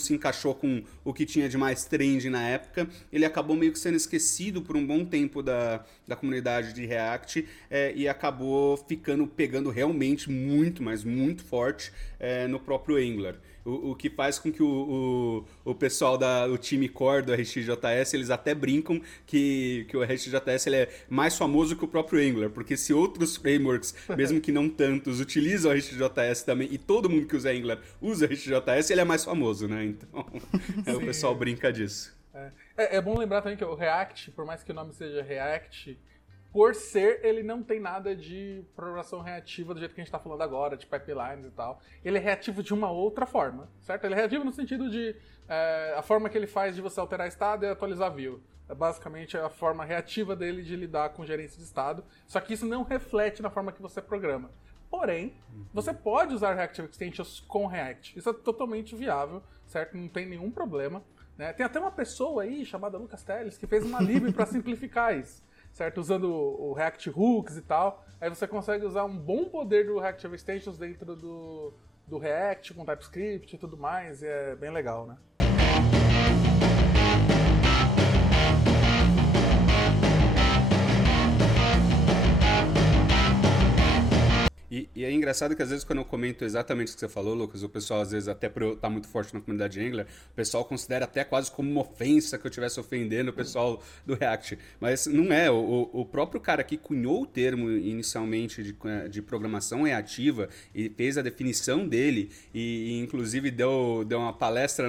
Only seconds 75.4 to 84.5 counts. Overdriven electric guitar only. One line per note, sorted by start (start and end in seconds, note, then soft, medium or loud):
75.59 75.75 D#2 medium
75.59 75.76 A#2 loud
75.59 75.76 D#3 loud
75.77 75.92 D#2 medium
75.77 75.92 A#2 medium
75.94 76.09 D#2 medium
75.94 76.09 A#2 medium
76.10 76.26 A#2 medium
76.10 76.27 F3 medium
76.10 76.27 A#3 loud
76.28 76.43 A#2 medium
76.28 76.44 F3 medium
76.45 76.60 A#2 medium
76.45 76.60 F3 medium
76.61 76.77 A#2 medium
76.61 76.77 F3 medium
76.78 76.94 A#2 medium
76.78 76.94 F3 medium
76.95 77.11 G#2 medium
76.95 77.11 D#3 loud
76.95 77.12 G#3 loud
77.12 77.28 G#2 medium
77.12 77.28 D#3 medium
77.29 77.45 G#2 medium
77.29 77.45 D#3 medium
77.46 77.62 G#2 medium
77.46 77.62 D#3 medium
77.63 77.79 C3 medium
77.63 77.79 G3 loud
77.63 77.80 C4 loud
77.80 77.96 C3 medium
77.80 77.96 G3 medium
77.97 78.13 C3 medium
77.97 78.13 G3 loud
78.15 78.31 C3 medium
78.15 78.31 G3 medium
78.32 78.48 D#2 loud
78.32 78.48 A#2 medium
78.32 78.49 D#3 loud
78.49 78.65 D#2 medium
78.49 78.65 A#2 medium
78.66 78.82 D#2 medium
78.66 78.82 A#2 medium
78.83 78.99 A#2 medium
78.83 78.99 F3 medium
78.83 79.00 A#3 loud
79.00 79.16 A#2 medium
79.00 79.16 F3 medium
79.18 79.33 A#2 medium
79.18 79.33 F3 medium
79.34 79.50 A#2 medium
79.34 79.50 F3 medium
79.52 79.67 A#2 medium
79.52 79.68 F3 medium
79.68 79.84 G#2 medium
79.68 79.85 D#3 loud
79.68 79.85 G#3 loud
79.86 80.01 G#2 medium
79.86 80.01 D#3 medium
80.03 80.19 G#2 medium
80.03 80.19 D#3 medium
80.20 80.36 G#2 medium
80.20 80.36 D#3 medium
80.36 80.53 C3 medium
80.36 80.53 G3 loud
80.36 80.54 C4 medium
80.54 80.70 C3 medium
80.54 80.70 G3 medium
80.72 80.87 C3 medium
80.72 80.87 G3 medium
80.89 81.04 C3 medium
80.89 81.04 G3 medium
81.06 81.22 D#2 medium
81.06 81.22 A#2 medium
81.06 81.23 D#3 loud
81.23 81.38 D#2 medium
81.23 81.39 A#2 medium
81.41 81.56 D#2 medium
81.41 81.56 A#2 medium
81.57 81.73 A#2 medium
81.57 81.73 F3 medium
81.57 81.74 A#3 medium
81.74 81.90 A#2 medium
81.74 81.90 F3 medium
81.91 82.07 A#2 medium
81.91 82.07 F3 medium
82.08 82.24 A#2 medium
82.08 82.24 F3 loud
82.26 82.41 A#2 medium
82.26 82.41 F3 medium
82.42 82.58 G#2 medium
82.42 82.59 D#3 loud
82.42 82.59 G#3 loud
82.60 82.75 G#2 medium
82.60 82.75 D#3 medium
82.76 82.92 G#2 medium
82.76 82.92 D#3 medium
82.93 83.09 G#2 medium
82.93 83.09 D#3 medium
83.11 83.26 C3 medium
83.11 83.27 G3 medium
83.11 83.27 C4 loud
83.27 83.43 C3 medium
83.27 83.43 G3 medium
83.45 83.60 C3 medium
83.45 83.60 G3 medium
83.62 83.77 C3 medium
83.62 83.77 G3 medium
83.78 83.94 D#2 medium
83.78 83.95 A#2 loud
83.78 83.96 D#3 loud
83.95 84.11 D#2 medium
83.95 84.11 A#2 medium
84.13 84.29 D#2 medium
84.13 84.28 A#2 medium
84.30 84.46 A#2 medium
84.30 84.46 F3 medium
84.30 84.47 A#3 medium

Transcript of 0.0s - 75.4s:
se encaixou com o que tinha de mais trend na época, ele acabou meio que sendo esquecido por um bom tempo da, da comunidade de React é, e acabou ficando pegando realmente muito, mas muito forte é, no próprio Angular. O, o, que faz com que o, o, o pessoal da o time core do RxJS eles até brincam que, que o RxJS ele é mais famoso que o próprio Angular, porque se outros frameworks, mesmo que não tantos, utilizam o RxJS também e todo mundo que usa Angular usa o RxJS, ele é mais famoso, né? Então é, o pessoal brinca disso. É. É, é bom lembrar também que o React, por mais que o nome seja React, por ser, ele não tem nada de programação reativa do jeito que a gente está falando agora, de pipelines e tal. Ele é reativo de uma outra forma, certo? Ele é reativo no sentido de é, a forma que ele faz de você alterar estado e atualizar view. É basicamente a forma reativa dele de lidar com gerência de estado. Só que isso não reflete na forma que você programa. Porém, uhum. você pode usar Reactive Extensions com React. Isso é totalmente viável, certo? Não tem nenhum problema. Né? Tem até uma pessoa aí chamada Lucas Teles que fez uma lib para simplificar isso certo? Usando o React Hooks e tal. Aí você consegue usar um bom poder do Reactive Extensions dentro do, do React, com TypeScript e tudo mais, e é bem legal, né?